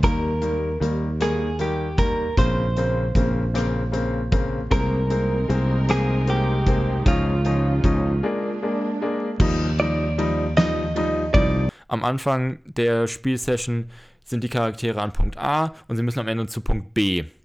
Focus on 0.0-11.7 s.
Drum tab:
CC |------|------|------|------|
RD |------|------|------|------|
HH |xxxxxx|xxxxxx|xxxxxx|xxx---|
SD |---r--|---r--|---r--|------|
BD |o----o|o-o--o|o----o|o-o---|

CC |x-----|
RD |-xxxxx|
HH |------|
SD |---o--|
BD |o----o|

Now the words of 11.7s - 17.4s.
am Anfang der Spielsession sind die Charaktere an Punkt A und sie müssen am Ende zu Punkt B